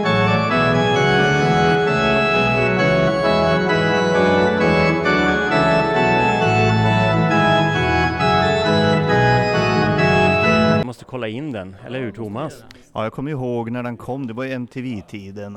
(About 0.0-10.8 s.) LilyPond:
<<
  \new Staff \with { instrumentName = "Pipe organ" } { \time 4/4 \key a \major \tempo 4 = 67 << { cis''16 d''16 e''16 gis''16 fis''4 e''4 cis''4 | b'4 cis''8 d''8 e''8 a''4. | gis''4 e''4 dis''4 e''4 | } \\ { a'8 gis'2~ gis'8 fis'8 e'8 | e'8 d'8 e'8 fis'16 gis'16 a'4 fis'8 e'8 | e'8 fis'8 gis'16 a'16 b'8 gis'8 fis'8 gis'8 b'8 | } >> }
  \new Staff \with { instrumentName = "Pipe organ" } { \clef bass \time 4/4 \key a \major << { fis8 e8 fis8 gis8 a8 gis16 fis16 e8 gis16 fis16 | e16 fis16 gis16 a16 gis8 fis8 e8 fis16 gis16 a8 fis16 e16 | r1 | } \\ { <a,, a,>8 <b,, b,>8 <cis, cis>16 <d, d>16 <e, e>8 <cis, cis>8 <b,, b,>8 <cis, cis>8 <e, e>8 | <gis, gis>8 <fis, fis>8 <e, e>8 <d, d>8 <cis, cis>8 <b,, b,>8 <a,, a,>4 | <gis,, gis,>8 <e,, e,>8 <fis,, fis,>8 <gis,, gis,>8 <b,, b,>8 <a,, a,>16 <gis,, gis,>16 <fis,, fis,>8 <a,, a,>16 <gis,, gis,>16 | } >> }
>>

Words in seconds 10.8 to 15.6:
måste kolla in den, eller hur Thomas? Ja, jag kommer ihåg när den kom, det var MTV-tiden